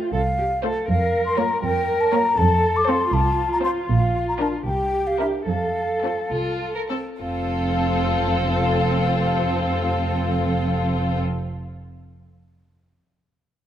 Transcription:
0.00 0.11 F4 medium
0.12 0.72 C2 medium
0.12 0.20 A4 medium
0.12 0.59 F5 medium
0.37 0.45 G4 medium
0.63 0.81 A3 medium
0.63 0.81 F4 soft
0.63 0.87 A4 soft
0.63 0.81 C5 medium
0.88 1.47 F2 medium
0.88 1.61 A#4 medium
0.88 1.24 F5 medium
1.26 1.39 C6 medium
1.37 1.56 A#3 soft
1.37 1.56 F4 soft
1.37 1.56 C#5 medium
1.37 1.62 A#5 medium
1.63 2.23 F2 medium
1.63 2.36 A#4 medium
1.63 2.02 G5 medium
2.01 2.14 A5 medium
2.12 2.32 A#3 soft
2.12 2.31 F4 soft
2.12 2.31 C#5 medium
2.12 2.39 A#5 medium
2.37 2.98 F2 medium
2.37 3.11 A4 medium
2.37 2.78 A5 medium
2.76 2.90 D6 medium
2.87 3.07 C4 medium
2.87 3.07 F4 soft
2.87 3.06 C5 soft
2.87 3.15 C6 medium
3.13 3.73 C2 medium
3.13 4.63 F4 medium
3.13 3.51 A5 medium
3.52 3.58 A#5 medium
3.63 3.82 C4 soft
3.63 3.83 F4 soft
3.63 3.82 C5 medium
3.63 3.71 C6 medium
3.89 4.51 A#1 medium
3.89 4.27 F5 medium
4.29 4.34 A#5 medium
4.40 4.60 D4 soft
4.40 4.60 F4 soft
4.40 4.59 A#4 soft
4.40 4.47 A5 medium
4.66 5.31 C2 soft
4.66 5.46 G4 medium
4.66 5.09 G5 medium
5.07 5.20 F5 soft
5.20 5.40 D4 soft
5.20 5.41 E4 soft
5.20 5.41 A#4 soft
5.20 5.26 E5 soft
5.47 6.15 F2 soft
5.47 6.73 A4 soft
5.47 6.31 F5 soft
6.04 6.25 C4 soft
6.04 6.25 F4 soft
6.04 6.25 A4 soft
6.32 7.03 C2 soft
6.32 6.73 F4 soft
6.76 6.82 A#4 soft
6.90 7.13 C4 soft
6.90 6.98 A4 soft
6.90 7.13 A4 soft
7.20 11.18 F1 soft
7.20 11.18 F2 soft
7.20 11.18 C4 soft
7.20 11.19 F4 soft
7.20 11.19 A4 soft
7.20 11.19 F5 soft

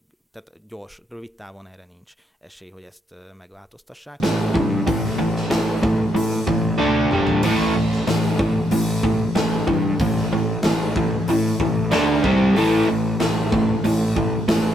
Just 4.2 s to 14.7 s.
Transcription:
4.23 4.47 A1 medium
4.23 4.52 A2 medium
4.23 4.52 E3 medium
4.23 snare loud
4.23 open hi-hat medium
4.55 4.80 G2 medium
4.55 4.84 A2 medium
4.55 4.84 E3 medium
4.55 kick medium
4.87 5.11 A1 loud
4.87 5.16 A2 medium
4.87 5.16 E3 medium
4.87 kick loud
4.87 open hi-hat medium
5.04 snare soft
5.18 5.44 A1 medium
5.18 5.48 A2 medium
5.18 5.48 E3 medium
5.36 snare soft
5.50 6.00 A1 medium
5.50 5.80 A2 medium
5.50 5.80 E3 loud
5.50 snare loud
5.50 open hi-hat medium
5.83 6.12 A2 medium
5.83 6.12 E3 medium
5.83 kick loud
6.15 6.44 A2 medium
6.15 6.39 A2 medium
6.15 6.44 E3 medium
6.15 open hi-hat medium
6.47 6.72 A1 medium
6.47 6.76 A2 medium
6.47 6.77 E3 medium
6.47 kick medium
6.78 7.04 D2 medium
6.78 7.09 D3 medium
6.78 7.09 A3 medium
6.78 7.10 D4 medium
6.78 high tom medium
7.11 7.36 G1 medium
7.11 7.42 G2 medium
7.11 7.42 D3 medium
7.11 7.42 G3 loud
7.11 mid tom medium
7.27 floor tom medium
7.43 7.67 A1 medium
7.43 7.74 A2 medium
7.43 7.74 E3 medium
7.43 7.75 A3 loud
7.43 open hi-hat medium
7.43 crash medium
7.75 8.00 A1 medium
7.75 8.04 A2 medium
7.75 8.04 E3 medium
7.92 snare soft
8.07 8.56 A1 medium
8.07 8.37 A2 medium
8.07 8.37 E3 medium
8.07 snare loud
8.07 open hi-hat medium
8.39 8.68 A2 medium
8.39 8.69 E3 medium
8.39 kick loud
8.71 9.19 A1 medium
8.71 9.01 A2 medium
8.71 9.01 E3 medium
8.71 open hi-hat medium
9.03 9.33 A2 medium
9.03 9.33 E3 medium
9.03 kick medium
9.35 9.60 A1 medium
9.35 9.65 A2 medium
9.35 9.65 E3 medium
9.35 snare loud
9.35 open hi-hat medium
9.67 9.92 G2 medium
9.67 9.97 A2 medium
9.67 9.97 E3 medium
9.67 kick medium
10.00 10.24 A1 medium
10.00 10.29 A2 medium
10.00 10.30 E3 medium
10.00 kick loud
10.00 open hi-hat medium
10.16 snare soft
10.32 10.56 A1 medium
10.32 10.62 A2 medium
10.32 10.61 E3 medium
10.63 11.12 A1 medium
10.63 10.94 A2 medium
10.63 10.94 E3 medium
10.63 snare loud
10.63 open hi-hat medium
10.96 11.26 A2 medium
10.96 11.26 E3 medium
10.96 kick medium
11.28 11.52 A2 loud
11.28 11.58 A2 medium
11.28 11.58 E3 medium
11.28 open hi-hat medium
11.60 11.93 A1 medium
11.60 11.89 A2 medium
11.60 11.89 E3 medium
11.60 kick medium
11.91 12.17 D2 medium
11.91 12.22 D3 medium
11.91 12.23 A3 loud
11.91 12.23 D4 loud
11.91 snare loud
11.91 open hi-hat medium
12.23 12.48 C2 medium
12.23 12.54 C3 loud
12.23 12.55 G3 loud
12.23 12.55 C4 loud
12.23 kick loud
12.56 12.81 A1 loud
12.56 12.86 A2 medium
12.56 12.87 E3 loud
12.56 12.87 A3 loud
12.56 open hi-hat medium
12.88 13.14 A1 medium
12.88 13.17 A2 medium
12.88 13.18 E3 medium
13.20 13.70 A1 medium
13.20 13.49 A2 medium
13.20 13.50 E3 medium
13.20 snare loud
13.20 open hi-hat medium
13.52 13.81 A2 medium
13.52 13.82 E3 medium
13.52 kick loud
13.84 14.33 A1 loud
13.84 14.13 A2 medium
13.84 14.14 E3 medium
13.84 open hi-hat medium
14.17 14.46 A2 medium
14.17 14.46 E3 medium
14.17 kick medium
14.48 14.73 A1 medium
14.48 14.74 A2 medium
14.48 14.74 E3 medium
14.48 snare loud
14.48 open hi-hat medium

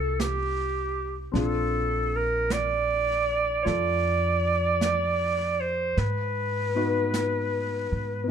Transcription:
0.00 1.30 C2 medium
0.00 1.30 C4 soft
0.00 1.34 D#4 soft
0.00 1.34 F4 soft
0.00 1.35 G4 soft
0.00 0.22 A4 medium
0.00 1.36 A4 soft
0.20 1.17 G4 medium
0.20 brush sweep soft
0.20 snare soft
0.20 hi-hat pedal soft
1.32 3.61 A#1 medium
1.32 5.95 C4 soft
1.32 5.96 D4 soft
1.32 3.63 F4 soft
1.32 brush sweep soft
1.32 snare soft
1.36 2.17 A4 medium
2.16 2.54 A#4 medium
2.50 3.62 D5 medium
2.50 brush sweep soft
2.50 snare soft
2.50 hi-hat pedal soft
3.63 5.93 F2 medium
3.63 5.96 F4 soft
3.63 5.97 A4 soft
3.63 3.66 C#5 medium
3.63 5.62 D5 medium
3.63 brush sweep soft
3.63 snare soft
4.81 brush sweep soft
4.81 snare soft
4.81 hi-hat pedal soft
5.60 6.00 C5 medium
5.97 7.87 G#2 medium
5.97 8.30 B4 medium
5.97 brush sweep soft
5.97 snare soft
6.75 8.22 B3 soft
6.75 8.26 D#4 soft
6.75 8.29 F#4 soft
6.75 8.29 B4 medium
7.14 brush sweep soft
7.14 snare soft
7.14 hi-hat pedal soft
7.92 8.26 G#2 medium
8.24 8.30 B3 soft

